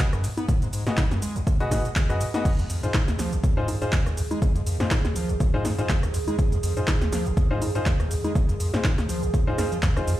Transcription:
0.13 acid bass F#2, cross-stick, shaker
0.24 acid bass B2, open hi-hat, shaker
0.37 acid bass B3, closed hi-hat, high conga, shaker
0.49 acid bass G#2, kick, closed hi-hat, shaker
0.62 acid bass G#2, closed hi-hat, shaker
0.73 acid bass G#2, open hi-hat, shaker
0.87 acid bass B2, grand piano F#4 G#4 B4 D#5, snare, closed hi-hat, shaker
0.97 acid bass C#3, kick, clap, closed hi-hat, high conga, shaker
1.11 acid bass F#2, snare, closed hi-hat, shaker
1.22 acid bass G#3, open hi-hat, shaker
1.36 acid bass G#1, closed hi-hat, shaker
1.47 acid bass G#2, kick, closed hi-hat, shaker
1.60 acid bass B2, grand piano F#4 G#4 B4 D#5, closed hi-hat
1.71 acid bass G#2, grand piano F#4 G#4 B4 D#5, kick, cross-stick, snare, open hi-hat, high conga, shaker
1.85 acid bass B2, closed hi-hat, shaker
1.96 acid bass C#3, kick, clap, closed hi-hat, shaker
2.10 acid bass F#2, grand piano F#4 G#4 B4 D#5, cross-stick, shaker
2.21 acid bass B2, open hi-hat, shaker
2.34 acid bass B3, grand piano F#4 G#4 B4 D#5, snare, closed hi-hat, high conga, shaker
2.45 acid bass F2, ambient pad F2 D#3 G#4, kick, closed hi-hat, crash, shaker
2.59 acid bass F2, closed hi-hat, shaker
2.70 acid bass F2, open hi-hat, shaker
2.83 acid bass G#2, grand piano D#4 F4 G#4 C5, closed hi-hat, shaker
2.94 acid bass A#2, kick, clap, closed hi-hat, high conga, shaker
3.08 acid bass D#2, snare, closed hi-hat, shaker
3.19 acid bass F3, snare, open hi-hat, shaker
3.32 acid bass F1, closed hi-hat, shaker
3.43 acid bass F2, kick, closed hi-hat, shaker
3.57 acid bass G#2, grand piano D#4 F4 G#4 C5
3.68 acid bass F2, open hi-hat, high conga, shaker
3.82 acid bass G#2, grand piano D#4 F4 G#4 C5, closed hi-hat, shaker
3.92 acid bass F2, kick, clap, closed hi-hat, shaker
4.06 acid bass D#2, cross-stick, shaker
4.17 acid bass G#2, open hi-hat, shaker
4.31 acid bass G#3, closed hi-hat, high conga, shaker
4.42 acid bass F2, kick, closed hi-hat, shaker
4.55 acid bass F2, closed hi-hat, shaker
4.66 acid bass F2, open hi-hat, shaker
4.80 acid bass G#2, grand piano D#4 F4 G#4 C5, snare, closed hi-hat, shaker
4.91 acid bass A#2, kick, clap, closed hi-hat, high conga, shaker
5.05 acid bass D#2, snare, closed hi-hat, shaker
5.16 acid bass F3, open hi-hat, shaker
5.29 acid bass F1, closed hi-hat, shaker
5.40 acid bass F2, kick, closed hi-hat, shaker
5.54 acid bass G#2, grand piano D#4 F4 G#4 C5
5.65 acid bass F2, snare, open hi-hat, high conga, shaker
5.78 acid bass G#2, grand piano D#4 F4 G#4 C5, closed hi-hat, shaker
5.89 acid bass F2, kick, clap, closed hi-hat, shaker
6.03 acid bass D#2, cross-stick, shaker
6.14 acid bass G#2, open hi-hat, shaker
6.28 acid bass G#3, closed hi-hat, high conga, shaker
6.39 acid bass F2, kick, closed hi-hat, shaker
6.52 acid bass F2, closed hi-hat, shaker
6.63 acid bass F2, open hi-hat, shaker
6.77 acid bass G#2, grand piano D#4 F4 G#4 C5, closed hi-hat, shaker
6.87 acid bass A#2, kick, clap, closed hi-hat, high conga, shaker
7.01 acid bass D#2, snare, closed hi-hat, shaker
7.12 acid bass F3, snare, open hi-hat, shaker
7.26 acid bass F1, closed hi-hat, shaker
7.37 acid bass F2, kick, closed hi-hat, shaker
7.51 acid bass G#2, grand piano D#4 F4 G#4 C5
7.62 acid bass F2, open hi-hat, high conga, shaker
7.75 acid bass G#2, grand piano D#4 F4 G#4 C5, closed hi-hat, shaker
7.86 acid bass F2, kick, clap, closed hi-hat, shaker
8.00 acid bass D#2, cross-stick, shaker
8.11 acid bass G#2, open hi-hat, shaker
8.24 acid bass G#3, closed hi-hat, high conga, shaker
8.35 acid bass F2, kick, closed hi-hat, shaker
8.49 acid bass F2, closed hi-hat, shaker
8.60 acid bass F2, open hi-hat, shaker
8.74 acid bass G#2, grand piano D#4 F4 G#4 C5, snare, closed hi-hat, shaker
8.84 acid bass A#2, kick, clap, closed hi-hat, high conga, shaker
8.98 acid bass D#2, snare, closed hi-hat, shaker
9.09 acid bass F3, open hi-hat, shaker
9.23 acid bass F1, closed hi-hat, shaker
9.34 acid bass F2, kick, closed hi-hat, shaker
9.47 acid bass G#2, grand piano D#4 F4 G#4 C5
9.58 acid bass F2, grand piano D#4 F4 G#4 C5, cross-stick, snare, open hi-hat, high conga, shaker
9.72 acid bass F3, closed hi-hat, shaker
9.83 acid bass F2, kick, clap, closed hi-hat, shaker
9.96 acid bass F2, grand piano D#4 F4 G#4 C5, cross-stick, shaker
10.08 acid bass F2, open hi-hat, shaker

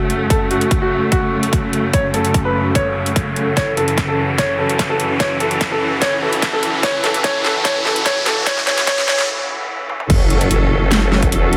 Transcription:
Already playing: string section F#2 C#3 A3, ambient pad C#4 F#4 A4 F#5, grand piano F#4, riser
0.10 closed hi-hat
0.30 grand piano A4, kick, closed hi-hat
0.51 grand piano F#4, closed hi-hat
0.61 closed hi-hat
0.71 kick, closed hi-hat
0.82 grand piano F#4
1.12 grand piano F#4, kick, closed hi-hat
1.43 closed hi-hat
1.53 kick, closed hi-hat
1.73 closed hi-hat
1.93 grand piano C#5, kick, closed hi-hat
2.14 grand piano A4, closed hi-hat
2.25 closed hi-hat
2.34 kick, closed hi-hat
2.45 grand piano B4
2.75 grand piano C#5, kick, closed hi-hat
3.06 closed hi-hat
3.16 kick, closed hi-hat
3.36 closed hi-hat
3.57 string section E3, grand piano C#5, kick, snare, closed hi-hat
3.77 grand piano A4, closed hi-hat
3.88 closed hi-hat
3.98 kick, snare, closed hi-hat
4.08 grand piano A4
4.38 grand piano C#5, kick, snare, closed hi-hat
4.59 grand piano A4
4.69 closed hi-hat
4.79 kick, snare, closed hi-hat
4.90 grand piano A4
5.00 closed hi-hat
5.20 grand piano C#5, kick, snare, closed hi-hat
5.40 grand piano A4, closed hi-hat
5.51 closed hi-hat
5.61 kick, snare, closed hi-hat
5.72 grand piano A4
6.02 grand piano C#5, kick, snare, closed hi-hat
6.22 grand piano A4
6.33 closed hi-hat
6.42 kick, snare, closed hi-hat
6.53 grand piano A4
6.63 closed hi-hat
6.83 grand piano C#5, kick, snare, closed hi-hat
7.04 grand piano A4, snare, closed hi-hat
7.14 closed hi-hat
7.24 grand piano C#5, kick, snare, closed hi-hat
7.44 grand piano A4, snare
7.65 grand piano C#5, kick, snare, closed hi-hat
7.85 grand piano A4, snare
7.96 closed hi-hat
8.06 grand piano C#5, kick, snare, closed hi-hat
8.26 grand piano A4, snare, closed hi-hat
8.46 grand piano C#5, kick, snare, closed hi-hat
8.57 snare
8.67 grand piano C#5, snare, closed hi-hat
8.78 snare, closed hi-hat
8.87 grand piano C#5, kick, snare, closed hi-hat
8.98 snare
9.08 grand piano C#5, snare
9.18 snare
9.89 high tom
10.00 mid tom
10.10 wobble bass F#1, string section F#3 C#4 A4, ambient pad C#4, kick, closed hi-hat, crash, impact
10.30 closed hi-hat
10.37 ambient pad F#4
10.41 closed hi-hat
10.46 ambient pad F#5
10.51 wobble bass F#1, closed hi-hat
10.91 snare, closed hi-hat
11.12 snare
11.23 kick, closed hi-hat
11.32 wobble bass E1, closed hi-hat
11.53 closed hi-hat

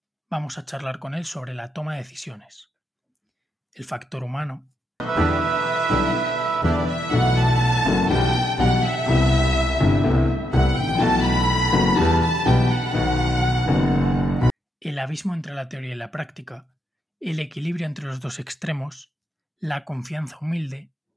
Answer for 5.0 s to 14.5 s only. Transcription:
5.04 violin section E5, bandoneon E5
5.08 bandoneon B4
5.16 double bass E2, grand piano E2 D3 E3 G3 B3 E4, bandoneon D4 E4 G4
5.90 grand piano B1 B2 D3 G3 B3 E4, double bass B1, bandoneon D4 E4 G4
6.63 double bass E2, grand piano E2 D3 E3 G3 B3 E4, bandoneon D4 E4 G4, violin section D5
6.89 violin section E5
7.11 double bass B1, grand piano B1 B2 E3 A3 B3 F#4, violin section F#5
7.38 violin section A5
7.85 grand piano F#1 F#2 E3 A3 B3 F#4, double bass F#1
8.09 double bass B1, grand piano B1 B2 E3 G3 B3 G4, violin section G5
8.58 double bass B1, grand piano B1 B2 E3 G3 B3 G4, violin section F#5
8.85 violin section E5
9.06 double bass C2, grand piano C2 C3 G3 B3 E4
9.80 grand piano G1 G2 C3 G3 B3 E4, double bass G1
10.04 grand piano C2 C3 A3 B3 E4, double bass C2
10.53 grand piano C2 C3 A3 B3 E4, double bass C2, violin section F#5
10.77 double bass A1, violin section G5
10.83 grand piano G#1
10.89 grand piano A1
10.95 grand piano A#1 E3
11.00 grand piano B1 B2 A3 B3 F#4, double bass B1, violin section A5
11.24 violin section B5
11.73 grand piano F#1 F#2 E3 A3 B3 F#4, double bass F#1
11.96 grand piano E2 E3 G3 B3 G4, double bass E2, violin section A5
12.22 violin section A5
12.46 grand piano B1 B2 E3 G3 B3 G4, double bass B1, violin section G5
12.72 violin section F#5
12.92 grand piano B1 B2 D#3 F#3 B3, double bass B1
12.96 grand piano F#4
13.66 double bass F#1, grand piano F#1 F#2 D#3 F#3 B3 F#4
14.41 grand piano B1 B2 D#3 F#3 B3 F#4, double bass B1, violin section B5

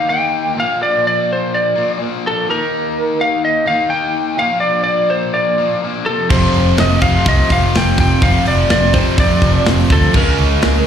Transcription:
0.08 overdriven electric guitar D#3 A#3 D#4, lead electric guitar G5
0.55 overdriven electric guitar A#2 F3 A#3
0.60 lead electric guitar F5
0.83 lead electric guitar D5
1.07 lead electric guitar D5
1.33 lead electric guitar C5
1.54 lead electric guitar D5
1.76 overdriven electric guitar A#2 F3 A#3
1.98 overdriven electric guitar A#2 F3
2.03 overdriven electric guitar A#3
2.27 lead electric guitar A4
2.47 overdriven electric guitar D#3 A#3 D#4, lead electric guitar A#4
3.21 lead electric guitar F5
3.45 lead electric guitar D#5
3.66 overdriven electric guitar A#3 D#4, lead electric guitar F5
3.70 overdriven electric guitar D#3
3.89 overdriven electric guitar D#3 A#3 D#4, lead electric guitar G5
4.38 overdriven electric guitar A#2 F3 A#3, lead electric guitar F5
4.60 lead electric guitar D5
4.84 lead electric guitar D5
5.10 lead electric guitar C5
5.34 lead electric guitar D5
5.58 overdriven electric guitar A#2 F3 A#3
5.82 overdriven electric guitar A#2 F3 A#3
6.06 overdriven electric guitar F2 C3 F3, lead electric guitar A4
6.30 picked electric bass F1, distorted electric guitar F2 C3 F3, lead electric guitar C5, kick, crash
6.54 picked electric bass F1, open hi-hat
6.77 picked electric bass F1, lead electric guitar D#5, snare, open hi-hat
7.00 picked electric bass F1, distorted electric guitar F2 C3 F3, lead electric guitar F5, kick, open hi-hat
7.25 picked electric bass C2, overdriven electric guitar F2 C3 F3, lead electric guitar D#5, kick, open hi-hat
7.49 picked electric bass F1, overdriven electric guitar F2 C3 F3, lead electric guitar F5, kick, open hi-hat
7.75 picked electric bass F1, lead electric guitar G5, snare, open hi-hat
7.96 picked electric bass F1, overdriven electric guitar F2 C3 F3, lead electric guitar G5, kick, open hi-hat
8.22 picked electric bass F1, distorted electric guitar F2 C3 F3, lead electric guitar F5, kick, open hi-hat
8.46 picked electric bass F1, lead electric guitar D5, open hi-hat
8.69 picked electric bass F1, lead electric guitar D5, snare, open hi-hat
8.93 distorted electric guitar C3 F3, lead electric guitar C5, kick, open hi-hat
8.97 distorted electric guitar F2
9.17 overdriven electric guitar F2 C3, picked electric bass F2, lead electric guitar D5, kick, open hi-hat
9.21 overdriven electric guitar F3
9.41 picked electric bass F1, overdriven electric guitar F2 C3 F3, kick, open hi-hat
9.66 picked electric bass F1, snare, open hi-hat
9.90 picked electric bass D2, lead electric guitar A4, kick, open hi-hat
10.13 picked electric bass C#2, overdriven electric guitar C#3 G#3 C#4, distorted electric guitar C#3 G#3, lead electric guitar A#4, kick, crash
10.18 distorted electric guitar C#4
10.38 picked electric bass C#2, open hi-hat
10.62 picked electric bass C#2, snare, open hi-hat

